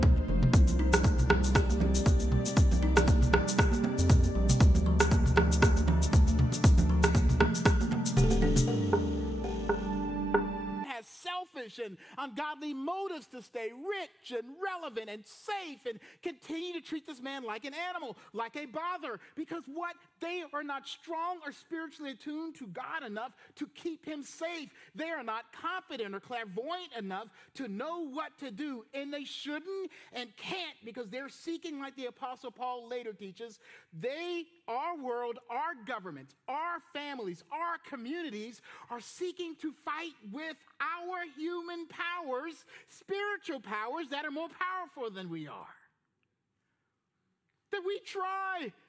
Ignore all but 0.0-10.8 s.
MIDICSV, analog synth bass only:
0, 0, Header, 1, 2, 480
1, 0, Start_track
1, 0, Key_signature, -2, "minor"
1, 0, Tempo, 508475
1, 511, Time_signature, 4, 2, 24, 8
1, 10236, End_track
2, 0, Start_track
2, 0, Title_t, "Analog synth bass"
2, 0, Program_c, 0, 38
2, 0, Note_on_c, 0, 38, 103
2, 207, Note_off_c, 0, 38, 0
2, 272, Note_on_c, 0, 29, 92
2, 432, Note_off_c, 0, 29, 0
2, 505, Note_on_c, 0, 36, 98
2, 1885, Note_off_c, 0, 36, 0
2, 1945, Note_on_c, 0, 36, 94
2, 2242, Note_off_c, 0, 36, 0
2, 2566, Note_on_c, 0, 36, 97
2, 3207, Note_off_c, 0, 36, 0
2, 3764, Note_on_c, 0, 41, 107
2, 4047, Note_off_c, 0, 41, 0
2, 4111, Note_on_c, 0, 34, 96
2, 4272, Note_off_c, 0, 34, 0
2, 4346, Note_on_c, 0, 38, 98
2, 5725, Note_off_c, 0, 38, 0
2, 5788, Note_on_c, 0, 38, 93
2, 6084, Note_off_c, 0, 38, 0
2, 6404, Note_on_c, 0, 38, 98
2, 7045, Note_off_c, 0, 38, 0
2, 7714, Note_on_c, 0, 26, 89
2, 8129, Note_off_c, 0, 26, 0
2, 10236, End_track
0, 0, End_of_file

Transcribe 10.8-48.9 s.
has selfish and ungodly motives to stay rich and relevant and safe and continue to treat this man like an animal, like a bother because what? They are not strong or spiritually attuned to God enough to keep him safe. They are not competent or clairvoyant enough to know what to do. And they shouldn't and can't because they're seeking, like the Apostle Paul later teaches, they, our world, our governments, our families, our communities are seeking to fight with our human powers, spiritual powers that are more powerful than we are. That we try